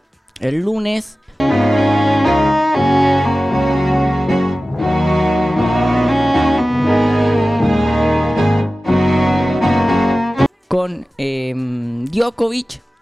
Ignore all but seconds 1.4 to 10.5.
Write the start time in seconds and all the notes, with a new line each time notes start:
Already playing: C#4
1.48 G#1 G#2 D#3 G#3 B3 C#4 D#4 F4
1.52 F4
1.75 C#4
2.24 C#2 C#3 D#3 G#3 C#4 D#4 F4
2.75 F#1 F#2 C#3 F#3 A#3 C#4 F#4
2.79 F#4
3.25 A#3
3.50 C#2 C#3 F#3 A#3 C#4 F#4
3.77 F#3
4.03 F#3
4.28 F#1 F#2 C#3 F#3 A#3 C#4 F#4
4.54 C#2
4.61 C2
4.68 C#2
4.74 D2
4.79 D#2 D#3 F#3 A#3 D#4 F#4
5.56 A#1 A#2 D#3 F#3 A#3 D#4 F#4
5.60 F#4
5.83 B3
6.08 C#4
6.34 D#2 D#3 F#3 A#3 D#4 F#4
6.59 F#1 B3
6.67 F1
6.73 F#1
6.79 G1
6.84 G#1 G#2 D#3 G#3 D#4 G#4 A#4
6.88 G#4
7.35 A#3
7.59 D#1 D#2 D#3 G#3 A#3 D#4 G#4
7.63 G#4
7.86 D#3
8.36 G#1 G#2 D#3 G#3 A#3 D#4 G#4
8.86 F#1 F#2 D#3 F#3 B3 D#4 F#4
9.60 F#1 F#2 D#3 F#3 A#3 B3 D#4 F#4
9.88 F#1 F#2 C#3 F#3 A#3 C#4 F#4
10.37 C#2 C#3 F#3 A#3 C#4 F#4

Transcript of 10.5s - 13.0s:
con em, Djokovic